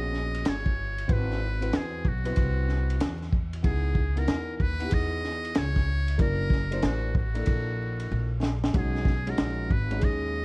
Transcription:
0.00 0.42 A#1 medium
0.00 0.62 B3 medium
0.00 0.62 C#4 medium
0.00 0.63 F#4 medium
0.00 0.63 G#4 medium
0.00 0.50 D#5 loud
0.13 snare soft
0.34 ride medium
0.45 1.06 G1 medium
0.45 1.14 C#5 medium
0.45 snare loud
0.45 hi-hat pedal medium
0.45 ride medium
0.66 kick medium
0.98 ride medium
1.08 1.70 G#1 medium
1.08 1.44 C4 medium
1.08 1.45 E4 medium
1.08 1.45 F#4 medium
1.08 1.45 B4 medium
1.08 kick loud
1.08 ride medium
1.12 1.78 B4 loud
1.31 snare soft
1.61 2.03 C4 medium
1.61 2.04 E4 medium
1.61 2.04 F#4 medium
1.61 2.04 B4 medium
1.61 ride medium
1.73 2.04 E2 medium
1.73 2.10 G#4 medium
1.73 snare loud
1.73 hi-hat pedal soft
1.73 ride medium
2.05 2.35 B1 medium
2.05 3.34 F#4 medium
2.05 kick medium
2.24 2.29 B3 medium
2.24 3.17 E4 medium
2.24 3.18 F#4 medium
2.24 3.18 B4 medium
2.24 ride medium
2.30 3.20 C4 medium
2.36 2.98 C2 medium
2.36 kick medium
2.36 ride medium
2.68 snare soft
2.90 ride medium
3.00 3.61 E2 medium
3.00 snare loud
3.00 hi-hat pedal medium
3.00 ride medium
3.21 snare soft
3.33 kick medium
3.53 ride medium
3.63 4.25 C#2 loud
3.63 3.99 B3 medium
3.63 4.00 D#4 medium
3.63 4.00 E4 medium
3.63 4.20 G#4 medium
3.63 4.01 G#4 medium
3.63 kick loud
3.63 ride medium
3.95 kick medium
4.16 4.58 B3 medium
4.16 4.59 D#4 medium
4.16 4.59 E4 medium
4.16 4.59 A#4 medium
4.16 4.57 A#4 medium
4.16 ride medium
4.28 4.58 E2 medium
4.28 snare loud
4.28 hi-hat pedal soft
4.28 ride medium
4.57 4.90 D#2 medium
4.57 4.63 A#4 medium
4.57 kick medium
4.62 4.95 B4 loud
4.80 5.73 B3 medium
4.80 5.73 D#4 medium
4.80 5.73 E4 medium
4.80 4.86 G4 medium
4.80 ride medium
4.88 5.77 G#4 medium
4.88 kick medium
4.88 ride medium
4.93 5.53 E2 medium
4.93 5.59 D#5 loud
5.24 snare soft
5.45 ride medium
5.55 6.17 C#2 medium
5.55 6.21 C#5 loud
5.55 snare loud
5.55 hi-hat pedal medium
5.55 ride medium
5.76 kick medium
5.76 snare soft
6.08 ride medium
6.18 6.80 F#1 loud
6.18 6.55 A#3 medium
6.18 6.55 D4 medium
6.18 6.55 E4 medium
6.18 6.56 A#4 medium
6.18 6.87 A#4 loud
6.18 kick loud
6.18 ride medium
6.50 kick medium
6.50 snare soft
6.71 7.14 A#3 medium
6.71 7.14 D4 medium
6.71 7.14 E4 medium
6.71 7.15 C5 medium
6.71 ride medium
6.82 7.44 A1 medium
6.82 7.16 F#4 medium
6.82 snare loud
6.82 hi-hat pedal soft
6.82 ride medium
7.15 8.40 F#4 medium
7.15 kick medium
7.34 8.28 A#3 medium
7.34 8.28 D4 medium
7.34 8.28 E4 medium
7.34 8.29 A4 medium
7.34 ride medium
7.46 8.08 A#1 medium
7.46 kick medium
7.46 ride medium
8.00 ride medium
8.11 8.72 A#1 medium
8.43 snare medium
8.64 snare medium
8.73 9.35 B1 loud
8.73 9.10 G#3 medium
8.73 9.10 C#4 medium
8.73 9.11 D#4 medium
8.73 9.11 F#4 medium
8.73 9.31 G#4 medium
8.73 kick loud
8.73 ride medium
8.95 snare soft
9.05 kick medium
9.05 snare soft
9.27 9.69 G#3 medium
9.27 9.69 C#4 medium
9.27 9.70 D#4 medium
9.27 9.70 F#4 medium
9.27 9.74 A#4 loud
9.27 ride medium
9.38 9.69 A#1 medium
9.38 snare loud
9.38 hi-hat pedal soft
9.38 ride medium
9.70 10.01 G#1 loud
9.70 10.06 B4 medium
9.70 kick medium
9.91 10.45 G#3 medium
9.91 10.45 C#4 medium
9.91 10.45 D#4 medium
9.91 9.97 F#4 medium
9.91 ride medium
9.99 10.45 D#2 medium
9.99 10.45 G#4 medium
9.99 kick medium
9.99 ride medium
10.04 10.45 D#5 loud

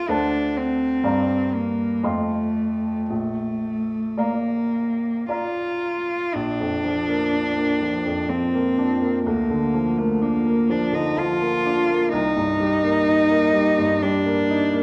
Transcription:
0.00 0.11 F4 medium
0.00 0.12 A#4 soft
0.00 0.12 F5 soft
0.00 0.12 A#5 soft
0.09 1.01 D2 soft
0.09 0.59 D4 medium
0.09 1.00 C5 soft
0.09 1.00 F#5 soft
0.09 1.01 A5 soft
0.57 1.55 C4 soft
1.04 2.01 G2 soft
1.04 2.00 D5 soft
1.04 2.00 F5 soft
1.04 2.01 A#5 soft
1.54 2.06 A#3 soft
2.03 3.06 F2 soft
2.03 3.10 A3 soft
2.03 3.06 D#5 soft
2.03 3.06 F5 soft
2.03 3.06 C6 soft
3.10 4.14 A#1 soft
3.10 4.20 A3 soft
4.18 5.29 A#3 soft
4.18 5.25 D5 soft
4.18 5.25 F5 soft
4.18 5.26 A#5 soft
5.29 6.36 F4 soft
5.29 6.31 D5 soft
5.29 6.31 F5 soft
5.29 6.31 A#5 soft
6.34 9.22 A#1 soft
6.34 8.31 D4 medium
6.60 6.99 F2 soft
6.85 7.23 F3 soft
7.09 7.47 A#3 soft
7.33 7.71 D4 soft
7.56 7.95 A#3 soft
7.82 8.20 F3 soft
8.05 8.44 F2 soft
8.29 8.67 F3 soft
8.29 9.25 C4 soft
8.54 8.92 A#3 soft
8.78 9.16 D4 soft
9.02 9.26 A#3 soft
9.26 12.09 D2 soft
9.26 9.99 A#3 soft
9.50 9.88 D3 soft
9.74 10.12 F3 soft
9.98 10.23 A3 soft
9.98 10.36 A#3 soft
10.21 10.72 A#3 soft
10.21 10.60 D4 soft
10.45 10.84 A#3 soft
10.69 11.07 F3 soft
10.69 10.96 D4 soft
10.93 11.31 D3 soft
10.93 11.20 D#4 soft
11.17 11.55 F3 soft
11.17 12.13 F4 medium
11.41 11.79 A#3 soft
11.66 12.03 D4 soft
11.89 12.12 A#3 soft
12.13 14.82 C2 soft
12.13 14.04 D#4 medium
12.37 12.74 G2 soft
12.60 12.97 G3 soft
12.83 13.21 A#3 soft
13.07 13.45 D#4 soft
13.31 13.69 A#3 soft
13.53 13.92 G3 soft
13.78 14.17 G2 soft
14.02 14.41 G3 soft
14.02 14.82 D4 medium
14.26 14.64 A#3 soft
14.50 14.82 D#4 soft
14.73 14.82 A#3 soft

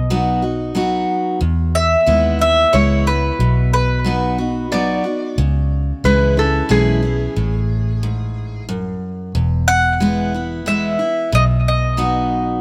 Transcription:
0.00 1.04 B1 medium
0.00 0.70 B2 medium
0.00 0.72 D#5 medium
0.10 0.42 F#3 medium
0.10 0.42 B3 medium
0.10 0.42 D#4 medium
0.10 0.41 F#4 medium
0.42 0.75 D#4 soft
0.42 0.74 F#4 medium
0.75 1.38 F#3 medium
0.75 1.38 B3 medium
0.75 1.39 D#4 medium
0.75 1.39 F#4 medium
1.41 2.67 E2 medium
1.41 1.95 E2 medium
1.75 2.40 E5 loud
2.06 2.64 D#2 medium
2.06 2.39 G#3 medium
2.06 2.39 B3 medium
2.06 2.38 E4 medium
2.39 2.73 B3 soft
2.39 2.72 E4 medium
2.39 2.75 E5 medium
2.73 3.30 C#2 medium
2.73 3.05 E3 medium
2.73 3.05 G#3 medium
2.73 3.06 B3 medium
2.73 3.05 E4 medium
2.73 3.04 C#5 medium
3.06 3.40 B3 soft
3.06 3.39 E4 medium
3.06 3.72 B4 medium
3.39 4.99 B1 medium
3.39 4.66 B2 medium
3.73 5.01 B4 medium
4.04 4.37 F#3 medium
4.04 4.38 B3 medium
4.04 4.38 D#4 medium
4.04 4.37 F#4 loud
4.38 4.72 D#4 soft
4.38 4.70 F#4 medium
4.72 5.04 F#3 medium
4.72 5.04 B3 medium
4.72 5.04 D#4 medium
4.72 5.03 F#4 medium
4.72 5.36 D5 medium
5.04 5.37 D#4 soft
5.04 5.36 F#4 medium
5.38 5.91 C#2 medium
5.38 6.64 C#3 medium
6.04 6.60 C#2 medium
6.04 6.36 E3 medium
6.04 6.36 G#3 medium
6.04 6.37 C#4 medium
6.04 6.36 E4 medium
6.04 6.37 B4 medium
6.37 6.69 C#4 soft
6.37 6.69 E4 medium
6.37 6.70 A4 medium
6.69 7.26 B1 medium
6.69 7.01 E3 medium
6.69 7.02 G#3 medium
6.69 7.02 C#4 medium
6.69 7.01 E4 loud
6.69 8.65 G#4 medium
7.03 7.36 C#4 soft
7.03 7.35 E4 medium
7.36 8.96 A1 medium
7.36 8.62 A2 medium
8.03 8.66 G#2 medium
8.69 9.31 F#2 medium
9.35 10.94 E1 medium
9.35 10.60 E2 medium
9.68 10.70 F#5 loud
10.00 10.32 E3 medium
10.00 10.32 G#3 medium
10.00 10.33 B3 medium
10.00 10.33 E4 loud
10.34 10.66 B3 medium
10.34 10.66 E4 medium
10.66 10.98 E3 medium
10.66 10.99 G#3 medium
10.66 10.99 B3 medium
10.66 10.98 E4 medium
10.66 11.29 E5 medium
10.99 11.32 B3 soft
10.99 11.31 E4 medium
11.32 12.61 B1 medium
11.32 12.58 B2 medium
11.32 11.44 D#5 medium
11.68 12.61 D#5 medium
11.97 12.61 F#3 medium
11.97 12.61 B3 medium
11.97 12.61 D#4 medium
11.97 12.61 F#4 medium

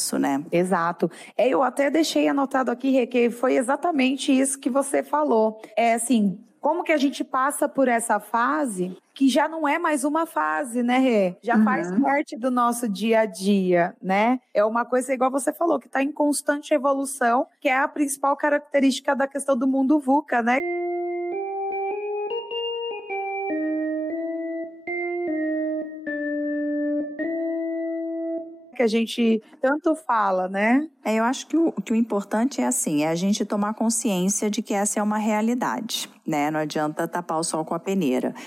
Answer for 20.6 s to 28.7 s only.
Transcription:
20.60 21.33 F4 loud
21.32 21.71 G4 medium
21.72 21.91 G4 medium
21.91 22.27 G#4 loud
22.30 22.39 A#4 loud
22.51 22.91 A#4 medium
22.91 22.99 G#4 medium
23.10 23.50 G4 medium
23.50 24.10 D#4 loud
24.10 24.64 E4 medium
24.87 25.27 F4 loud
25.27 25.82 D#4 loud
26.07 27.00 D4 loud
27.19 27.23 D#4 medium
27.24 28.38 E4 loud

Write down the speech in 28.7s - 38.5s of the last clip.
Que a gente tanto fala, né? É, eu acho que o, que o importante é assim, é a gente tomar consciência de que essa é uma realidade, né? Não adianta tapar o sol com a peneira.